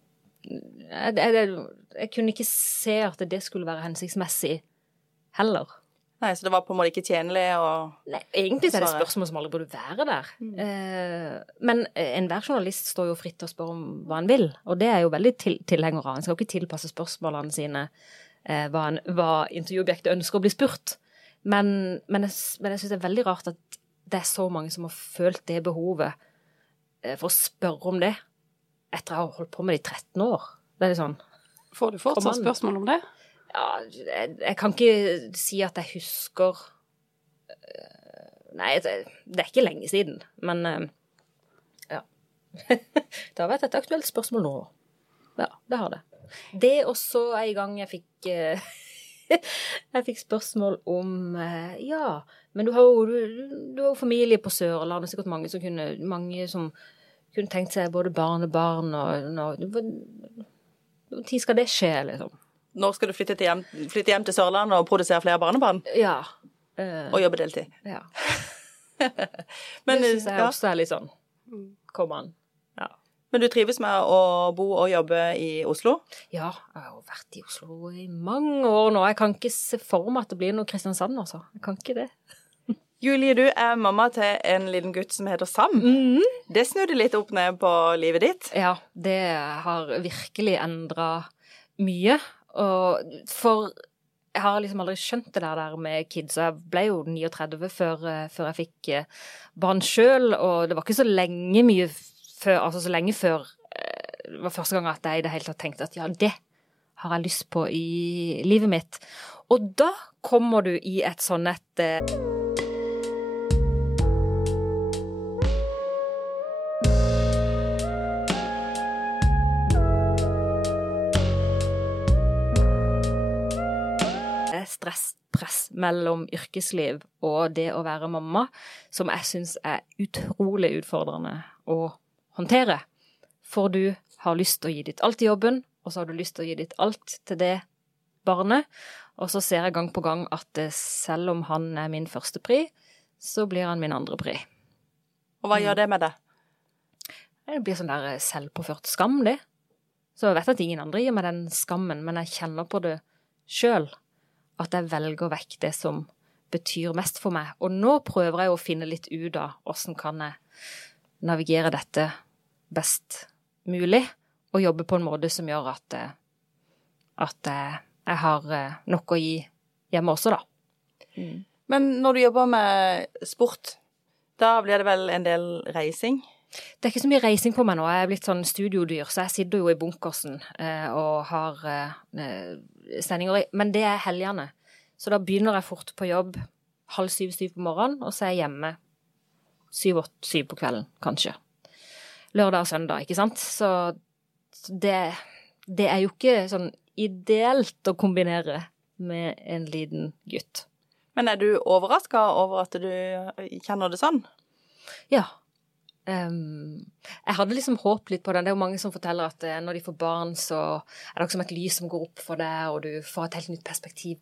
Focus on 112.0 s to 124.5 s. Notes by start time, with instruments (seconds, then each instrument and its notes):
Already playing: fingered electric bass A#1, tine electric piano A#3 C#4 G#4 A#4 D#5, soft synth lead C#5
112.08 closed hi-hat
112.12 soft synth lead A#4
112.57 soft synth lead A#4, cross-stick, closed hi-hat
113.03 closed hi-hat
113.51 fingered electric bass C#2, kick, closed hi-hat
113.98 fingered electric bass F#1, tine electric piano F#3 E4 A4 G#5, kick, closed hi-hat
114.03 soft synth lead A4, tine electric piano B4
114.46 closed hi-hat
114.93 closed hi-hat
115.38 soft synth lead C5
115.42 soft synth lead C#5, kick, snare
116.41 soft synth lead D#5
116.81 tine electric piano A#3 G#4, kick, closed hi-hat, crash
116.86 fingered electric bass A#1, tine electric piano C5 C#5
116.90 tine electric piano D#5
117.33 closed hi-hat
117.79 soft synth lead F5, closed hi-hat
118.28 soft synth lead G#5, snare, closed hi-hat
118.75 closed hi-hat
119.22 fingered electric bass C#2, kick, closed hi-hat
119.67 fingered electric bass F#1, tine electric piano F#3 E4, kick, closed hi-hat
119.72 tine electric piano G#4 A4, soft synth lead E5
119.76 tine electric piano B4
120.18 soft synth lead D#5, closed hi-hat
120.65 closed hi-hat
121.13 fingered electric bass F#1, soft synth lead C#5, snare, closed hi-hat
121.61 closed hi-hat
122.08 fingered electric bass B1, kick, closed hi-hat
122.12 soft synth lead D#5
122.53 tine electric piano A#3 G#4, kick, closed hi-hat
122.57 fingered electric bass A#1, tine electric piano C5 C#5
122.61 tine electric piano D#5
123.04 closed hi-hat
123.51 closed hi-hat
123.56 soft synth lead F5
123.99 snare, closed hi-hat
124.04 soft synth lead G#5
124.47 closed hi-hat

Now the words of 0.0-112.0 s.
jeg, jeg, jeg kunne ikke se at det skulle være hensiktsmessig heller. Nei, så det var på en måte ikke tjenlig å Nei, egentlig så er det spørsmål som aldri burde være der. Eh, men eh, enhver journalist står jo fritt til å spørre om hva han vil, og det er jo veldig til, tilhenger av. En skal jo ikke tilpasse spørsmålene sine hva, en, hva intervjuobjektet ønsker å bli spurt. Men, men jeg, men jeg syns det er veldig rart at det er så mange som har følt det behovet eh, for å spørre om det etter å ha holdt på med det i 13 år. Det er litt sånn Får du fortsatt spørsmål om det? ja, jeg, jeg kan ikke si at jeg husker øh, Nei, det, er ikke lenge siden, men ja. det har vært et aktuelt spørsmål nå. Ja, det har det. Det også en gang jeg fikk øh, Jeg fikk spørsmål om øh, Ja, men du har jo, du, du har jo familie på Sørlandet, sikkert mange som kunne Mange som kunne tenkt seg både barnebarn og Når Når skal det skje, liksom? Når skal du flytte, hjem, flytte hjem til Sørlandet og produsere flere barnebarn? Ja. eh, Og jobbe deltid? ja. Men, det syns jeg ja, også er litt sånn Kom an. Men du trives med å bo og jobbe i Oslo? Ja, jeg har vært i Oslo i mange år nå. Jeg kan ikke se for meg at det blir noe Kristiansand, altså. Jeg kan ikke det. Julie, du er mamma til en liten gutt som heter Sam. Det snudde litt opp ned på livet ditt. Ja, det har virkelig endra mye. Og for jeg har liksom aldri skjønt det der, der med kids. Jeg ble jo 39 før, eh, før jeg fikk eh, barn sjøl, og det var ikke så lenge mye før, altså så lenge før eh, det var første gang at jeg i det hele tatt tenkte at ja, det har jeg lyst på i livet mitt. Og da kommer du i et sånn et